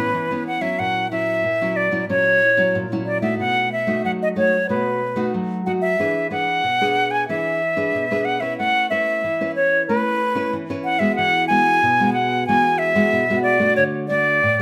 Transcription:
0.00 0.12 A2 medium
0.00 0.13 E3 medium
0.00 0.25 B3 medium
0.00 0.26 C#4 medium
0.00 0.44 B4 medium
0.14 0.30 E3 medium
0.31 0.58 E3 medium
0.31 0.59 B3 medium
0.31 0.59 C#4 medium
0.47 0.63 F#5 medium
0.61 1.06 F#3 medium
0.61 1.06 C#4 medium
0.61 1.06 E4 medium
0.61 0.81 E5 medium
0.79 1.41 A#2 medium
0.79 1.11 F#5 medium
1.11 1.42 F#3 medium
1.11 1.42 C#4 medium
1.11 1.43 E4 medium
1.11 1.78 E5 medium
1.44 2.06 A#2 medium
1.61 1.89 F#3 medium
1.61 1.89 C#4 medium
1.61 1.89 E4 medium
1.76 2.09 D5 medium
1.91 2.04 F#3 medium
1.91 2.04 C#4 medium
1.91 2.04 E4 medium
2.09 2.71 A#2 medium
2.09 2.40 F#3 medium
2.09 2.40 C#4 medium
2.09 2.41 E4 medium
2.09 2.76 C#5 medium
2.57 2.85 F#3 medium
2.57 2.85 C#4 medium
2.57 2.85 E4 medium
2.75 3.37 A#2 medium
2.92 3.19 F#3 medium
2.92 3.19 C#4 medium
2.92 3.19 E4 medium
3.06 3.21 D5 medium
3.22 3.66 A3 medium
3.22 3.66 D#4 medium
3.22 3.67 F#4 medium
3.22 3.38 E5 medium
3.39 4.01 B2 medium
3.39 3.70 F#5 medium
3.72 4.03 E5 medium
3.87 4.31 A3 medium
3.87 4.31 D#4 medium
3.87 4.32 F#4 medium
4.04 4.66 F#3 medium
4.04 4.11 F#5 medium
4.22 4.28 D#5 medium
4.36 4.56 A3 medium
4.36 4.56 D#4 soft
4.36 4.56 F#4 medium
4.36 4.67 C#5 medium
4.69 5.31 B2 medium
4.69 5.00 A3 soft
4.69 5.00 D#4 medium
4.69 5.00 F#4 medium
4.69 5.31 B4 medium
5.16 5.61 A3 medium
5.16 5.61 D#4 medium
5.16 5.61 F#4 medium
5.34 5.96 F#3 medium
5.66 5.86 A3 soft
5.66 5.86 D#4 soft
5.66 5.86 F#4 medium
5.66 5.72 F#5 medium
5.81 6.28 E5 medium
5.99 6.61 E3 medium
5.99 6.27 D4 medium
5.99 6.27 G#4 soft
5.99 6.27 B4 medium
6.31 6.62 D4 soft
6.31 6.62 G#4 soft
6.31 6.62 B4 medium
6.31 7.12 F#5 medium
6.64 7.26 B2 medium
6.81 7.24 D4 medium
6.81 7.25 G#4 medium
6.81 7.25 B4 medium
7.11 7.28 G#5 medium
7.28 7.91 E3 medium
7.28 7.60 D4 medium
7.28 7.60 G#4 soft
7.28 7.60 B4 medium
7.28 8.26 E5 medium
7.77 8.05 D4 medium
7.77 8.05 G#4 medium
7.77 8.05 B4 medium
7.95 8.56 B2 medium
8.11 8.38 D4 medium
8.11 8.38 G#4 medium
8.11 8.38 B4 medium
8.25 8.42 F#5 medium
8.40 8.86 C#4 medium
8.40 8.86 E4 medium
8.40 8.86 B4 medium
8.40 8.57 E5 medium
8.58 9.21 A3 medium
8.58 8.89 F#5 medium
8.90 9.22 C#4 soft
8.90 9.22 E4 soft
8.90 9.22 B4 medium
8.90 9.52 E5 medium
9.24 9.86 E3 medium
9.41 9.84 C#4 medium
9.41 9.84 E4 medium
9.41 9.84 B4 medium
9.56 9.86 C#5 medium
9.88 10.51 A3 medium
9.88 10.19 C#4 medium
9.88 10.20 E4 medium
9.88 10.55 B4 medium
9.88 10.20 B4 medium
10.35 10.64 C#4 medium
10.35 10.64 E4 medium
10.35 10.64 B4 medium
10.53 11.15 E3 medium
10.70 10.97 C#4 medium
10.70 10.97 E4 medium
10.70 10.98 B4 medium
10.84 11.01 F#5 medium
10.99 11.45 G#3 medium
10.99 11.45 B3 medium
10.99 11.45 F#4 medium
10.99 11.15 E5 medium
11.16 11.80 E3 medium
11.16 11.47 F#5 medium
11.48 11.81 G#3 soft
11.48 11.81 B3 medium
11.48 11.81 F#4 medium
11.48 12.10 G#5 medium
11.83 12.45 B2 medium
12.00 12.43 G#3 medium
12.00 12.44 B3 medium
12.00 12.44 F#4 medium
12.13 12.45 F#5 medium
12.47 13.10 E3 medium
12.47 12.92 G#3 medium
12.47 12.92 B3 medium
12.47 12.92 F#4 medium
12.47 12.80 G#5 loud
12.78 13.42 E5 loud
12.95 13.23 G#3 medium
12.95 13.23 B3 medium
12.95 13.24 F#4 medium
13.13 13.74 B2 medium
13.30 13.57 G#3 medium
13.30 13.57 B3 medium
13.30 13.57 F#4 medium
13.43 13.74 D5 medium
13.59 14.04 A3 medium
13.59 14.04 D4 medium
13.59 14.04 F#4 medium
13.76 14.39 D3 medium
13.76 13.84 C#5 medium
14.08 14.40 A3 medium
14.08 14.40 D4 medium
14.08 14.41 F#4 medium
14.08 14.61 D5 loud
14.43 14.61 A2 medium

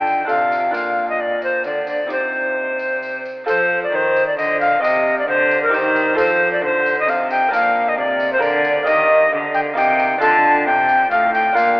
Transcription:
0.00 0.26 D3 medium
0.00 0.27 D3 medium
0.00 0.24 D4 soft
0.00 0.25 F4 soft
0.00 0.26 A4 medium
0.00 0.28 G5 medium
0.07 tambourine soft
0.25 0.69 D4 soft
0.25 0.70 F4 soft
0.25 0.72 A4 soft
0.29 0.70 C3 soft
0.29 0.75 C3 medium
0.29 0.73 F5 medium
0.29 tambourine soft
0.52 tambourine medium
0.71 1.66 A#2 medium
0.71 1.61 A#2 medium
0.71 2.05 D4 soft
0.71 2.05 F4 soft
0.71 2.06 A#4 soft
0.71 tambourine medium
0.75 1.08 F5 medium
1.10 1.22 D#5 medium
1.21 1.43 D5 medium
1.42 1.65 C5 medium
1.42 tambourine soft
1.64 2.09 D3 soft
1.64 2.07 D3 soft
1.64 1.88 D5 medium
1.64 tambourine soft
1.87 2.11 D5 medium
1.87 tambourine soft
2.06 3.25 C3 soft
2.06 3.23 C3 soft
2.06 3.41 C4 soft
2.06 3.42 D#4 soft
2.06 3.43 G4 soft
2.06 tambourine medium
2.12 3.23 C5 medium
2.79 tambourine soft
3.03 tambourine soft
3.25 tambourine medium
3.44 3.89 F3 medium
3.44 3.90 C4 medium
3.44 4.78 F4 medium
3.44 4.78 A4 soft
3.44 tambourine medium
3.48 3.80 C5 medium
3.84 3.97 D5 medium
3.92 4.36 D#3 medium
3.92 4.34 D#3 medium
3.92 4.26 C5 medium
4.16 tambourine soft
4.27 4.37 D5 medium
4.37 4.82 D3 medium
4.37 4.79 D3 medium
4.37 4.60 D#5 medium
4.37 tambourine medium
4.61 4.82 F5 medium
4.61 tambourine medium
4.79 5.27 C3 medium
4.79 5.24 C3 medium
4.79 5.67 C4 medium
4.79 5.69 G4 medium
4.79 5.69 D#5 medium
4.83 5.16 D#5 medium
4.83 tambourine medium
5.18 5.28 D5 medium
5.28 5.72 D3 medium
5.28 5.69 D3 medium
5.28 5.61 C5 medium
5.51 tambourine soft
5.63 5.76 A#4 medium
5.68 6.13 D#3 medium
5.68 6.13 C4 medium
5.68 6.14 D#4 medium
5.68 6.16 G4 medium
5.73 6.19 D#3 medium
5.73 6.19 C5 medium
5.73 tambourine medium
5.96 tambourine medium
6.14 6.64 F3 medium
6.14 6.59 F3 medium
6.14 6.59 C4 medium
6.14 7.47 F4 medium
6.14 7.47 A4 medium
6.18 6.51 C5 medium
6.18 tambourine medium
6.53 6.63 D5 medium
6.62 7.03 D3 medium
6.62 7.09 D3 medium
6.62 6.96 C5 loud
6.86 tambourine soft
7.00 7.11 D#5 medium
7.07 7.48 C3 medium
7.07 7.52 C3 medium
7.07 7.30 F5 medium
7.07 tambourine medium
7.30 7.52 G5 loud
7.30 tambourine medium
7.48 8.37 A#3 medium
7.48 8.38 D4 medium
7.48 8.39 A#4 medium
7.53 7.99 A#2 medium
7.53 7.93 A#2 medium
7.53 7.90 F5 medium
7.53 tambourine medium
7.89 7.98 D#5 medium
7.97 8.41 C3 medium
7.97 8.38 C3 medium
7.97 8.31 D5 medium
8.20 tambourine soft
8.33 8.42 C5 medium
8.38 8.86 D3 medium
8.38 8.83 D3 medium
8.38 8.82 A#3 medium
8.38 8.84 D4 medium
8.38 8.84 A#4 medium
8.42 8.89 D5 medium
8.42 tambourine medium
8.65 tambourine medium
8.83 9.28 D#3 medium
8.83 9.31 D#3 medium
8.83 9.28 A#3 medium
8.83 9.73 G4 medium
8.83 9.73 D#5 medium
8.83 tambourine medium
8.88 9.31 D#5 medium
9.31 9.75 D3 medium
9.31 9.73 D3 medium
9.54 9.60 G5 medium
9.54 tambourine soft
9.74 10.20 C3 medium
9.74 10.18 C3 medium
9.74 10.18 A#3 medium
9.74 10.19 D#4 medium
9.74 10.20 G4 medium
9.74 10.21 G5 loud
9.74 tambourine medium
10.00 tambourine medium
10.18 10.68 D3 medium
10.18 11.51 D4 medium
10.18 11.51 F4 medium
10.18 11.52 A4 medium
10.18 10.65 A5 loud
10.18 tambourine medium
10.22 10.63 D3 medium
10.66 11.10 C3 medium
10.66 11.08 C3 medium
10.66 11.10 G5 loud
10.89 tambourine soft
11.11 11.55 A2 medium
11.11 11.53 A2 medium
11.11 11.33 F5 loud
11.11 tambourine medium
11.34 11.57 G5 loud
11.34 tambourine medium
11.52 11.80 A#2 medium
11.52 11.80 D4 medium
11.52 11.80 F4 medium
11.52 11.80 A#4 medium
11.52 11.80 F5 medium
11.57 tambourine medium

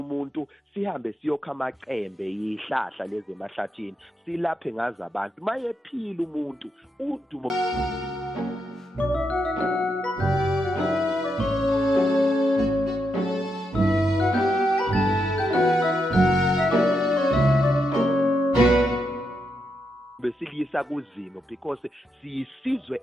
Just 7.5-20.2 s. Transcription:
7.50 7.61 F#3 soft
7.50 7.61 A#3 medium
7.50 7.61 C#4 soft
7.50 8.33 F#4 medium
7.50 8.67 A#4 medium
7.50 8.33 F#5 medium
7.50 8.34 F#6 medium
7.76 8.24 C#2 medium
7.76 8.25 C#2 medium
8.36 8.83 F#3 soft
8.36 8.83 A#3 soft
8.36 8.82 C#4 soft
8.98 9.46 B1 medium
8.98 9.46 B2 medium
8.98 9.13 D4 medium
8.98 9.04 D5 medium
8.98 9.13 D6 medium
9.13 9.20 E4 soft
9.13 9.28 E5 medium
9.13 9.28 E6 soft
9.30 9.44 F#4 medium
9.30 9.44 F#5 medium
9.30 9.43 F#6 medium
9.44 9.51 E4 medium
9.44 9.51 E5 medium
9.44 9.58 E6 soft
9.57 10.04 F#3 medium
9.57 10.03 B3 medium
9.57 10.04 D4 soft
9.57 10.02 F#4 medium
9.57 10.03 F#5 medium
9.57 10.01 F#6 medium
10.04 10.10 B4 medium
10.04 10.10 B5 medium
10.04 10.18 B6 medium
10.18 10.66 F#1 medium
10.18 10.66 F#2 medium
10.18 10.62 G4 medium
10.18 10.75 D5 medium
10.18 10.66 G5 medium
10.18 10.61 G6 medium
10.63 10.70 F#4 soft
10.63 10.78 F#5 medium
10.63 10.78 F#6 soft
10.78 11.23 F#3 soft
10.78 11.23 B3 soft
10.78 11.23 D4 medium
10.78 11.23 E4 medium
10.78 11.38 B4 medium
10.78 11.22 E5 medium
10.78 11.21 E6 medium
11.23 11.30 D4 soft
11.23 11.30 D5 medium
11.23 11.37 D6 soft
11.38 11.85 A1 medium
11.38 11.85 A2 medium
11.38 13.42 C#4 medium
11.38 11.68 C#5 medium
11.38 13.42 C#5 medium
11.38 13.42 C#6 medium
11.68 12.57 A4 medium
11.97 12.42 F#3 medium
11.97 12.41 A3 medium
11.97 12.41 C#4 medium
11.97 12.41 F#4 soft
12.57 13.03 A1 medium
12.57 13.04 A2 medium
12.57 12.65 F#4 medium
12.86 12.94 F#4 soft
13.15 13.60 F#3 medium
13.15 13.60 A3 medium
13.15 13.60 C#4 medium
13.15 13.60 F#4 medium
13.15 13.74 A4 medium
13.73 14.22 G1 medium
13.73 14.22 G2 medium
13.73 14.15 E4 medium
13.73 14.33 B4 medium
13.73 14.17 E5 medium
13.73 14.16 E6 medium
14.20 14.26 F#4 medium
14.20 14.34 F#5 medium
14.20 14.33 F#6 medium
14.34 14.79 G3 medium
14.34 14.78 B3 medium
14.34 14.79 B3 medium
14.34 14.78 E4 medium
14.34 14.93 G4 medium
14.34 14.78 G4 medium
14.34 14.81 G5 medium
14.34 14.76 G6 medium
14.78 14.86 B4 medium
14.78 14.93 B5 medium
14.78 14.92 B6 medium
14.93 15.41 G1 medium
14.93 15.41 G2 medium
14.93 15.53 E4 medium
14.93 15.37 A4 medium
14.93 15.37 A5 medium
14.93 15.35 A6 medium
15.38 15.54 G4 medium
15.38 15.45 G5 medium
15.38 15.52 G6 medium
15.53 15.98 E3 medium
15.53 15.99 B3 medium
15.53 15.98 C#4 medium
15.53 15.98 E4 medium
15.53 15.67 F#4 medium
15.53 16.12 B4 medium
15.53 15.83 F#5 medium
15.53 15.81 F#6 medium
15.82 15.97 E4 medium
15.82 15.90 E5 medium
15.82 16.10 E6 medium
16.13 16.60 F#1 medium
16.13 16.60 F#2 medium
16.13 16.57 F#4 medium
16.13 16.71 A#4 medium
16.13 16.57 F#5 medium
16.13 16.54 F#6 medium
16.58 16.72 E4 medium
16.58 16.71 E5 medium
16.58 16.72 E6 medium
16.71 17.18 F#3 medium
16.71 17.18 A#3 medium
16.71 17.17 C#4 medium
16.71 17.19 D4 medium
16.71 17.18 E4 medium
16.71 17.91 F#4 medium
16.71 17.19 D5 medium
16.71 17.14 D6 medium
17.17 17.24 C#4 medium
17.17 17.35 C#5 medium
17.17 17.31 C#6 medium
17.33 17.81 C#2 medium
17.33 17.47 E4 medium
17.33 17.62 E5 medium
17.33 17.61 E6 medium
17.63 17.93 D4 medium
17.63 17.70 D5 medium
17.63 17.92 D6 medium
17.93 18.41 F#3 medium
17.93 18.41 A#3 medium
17.93 18.40 C#4 medium
17.93 18.55 C#4 medium
17.93 18.40 E4 medium
17.93 18.02 A#4 soft
17.93 18.55 C#5 medium
17.93 18.52 C#6 medium
18.55 18.89 B1 medium
18.55 18.90 B2 medium
18.55 18.81 B3 medium
18.55 18.90 F#4 medium
18.55 18.89 B4 medium
18.55 18.89 D5 medium
18.55 18.89 B5 medium

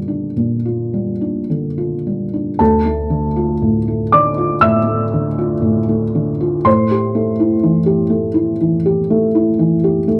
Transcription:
0.00 0.32 A#2 soft
0.00 1.50 D3 soft
0.00 0.93 G3 soft
0.00 0.08 D4 soft
0.00 0.65 F4 soft
0.00 1.48 G4 soft
0.08 0.54 D4 soft
0.36 2.55 A#2 soft
0.65 1.10 F4 soft
0.93 1.38 G3 soft
1.21 1.66 D4 soft
1.50 1.95 D3 soft
1.78 2.23 F4 soft
2.07 2.50 G3 soft
2.33 2.60 D4 soft
2.59 4.59 D2 soft
2.59 4.10 A4 soft
2.59 4.13 A5 medium
2.86 3.27 A3 soft
3.10 3.52 D3 soft
3.36 3.78 F4 soft
3.62 4.03 A2 soft
3.88 4.28 A3 soft
4.12 4.53 D3 soft
4.12 4.60 D5 soft
4.12 4.63 D6 medium
4.38 4.78 F4 soft
4.61 5.02 A2 soft
4.61 6.61 E5 medium
4.61 6.65 E6 medium
4.87 5.28 A3 soft
5.14 5.54 D3 soft
5.38 5.79 F4 soft
5.62 6.04 A2 soft
5.89 6.30 A3 soft
6.15 6.56 D3 soft
6.41 6.66 F4 soft
6.65 8.56 A2 medium
6.65 10.05 C5 medium
6.65 10.07 C6 medium
6.91 7.30 G4 soft
7.15 7.54 A3 soft
7.40 7.78 E4 soft
7.63 8.02 E3 soft
7.86 8.26 G4 soft
8.10 8.50 A3 soft
8.34 8.74 E4 soft
8.61 9.00 E3 soft
8.86 9.25 G4 soft
9.10 9.50 A3 soft
9.35 9.74 E4 soft
9.59 9.98 E3 soft
9.84 10.19 G4 soft
10.08 10.19 A3 soft

